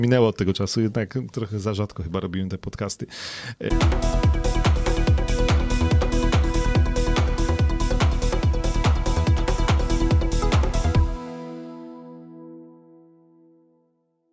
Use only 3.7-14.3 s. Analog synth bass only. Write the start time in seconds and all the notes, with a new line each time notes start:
3.71 E1
3.92 E1
4.02 E1
4.13 F1
4.34 E1
4.44 E1
4.55 E1
4.76 E1
4.86 E1
4.97 E1
5.18 E1
5.28 E1
5.39 E1
5.60 E1
5.70 E1
5.81 E2
6.02 E1
6.12 E1
6.23 E1
6.44 E1
6.54 E1
6.65 E1
6.86 F1
6.96 E1
7.07 E1
7.28 E1
7.38 E1
7.48 E2
7.69 E1
7.80 E1
7.90 E1
8.11 E1
8.22 E1
8.32 E1
8.53 E1
8.64 E1
8.74 E1
8.95 E1
9.06 E1
9.16 E2
9.37 E1
9.48 E1
9.58 E1
9.79 E1
9.90 E1
10.00 E1
10.21 F1
10.32 E1
10.42 E1
10.63 E1
10.74 E1
10.84 E2
10.95 E1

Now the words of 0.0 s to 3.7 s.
minęło od tego czasu, jednak trochę za rzadko chyba robiłem te podcasty.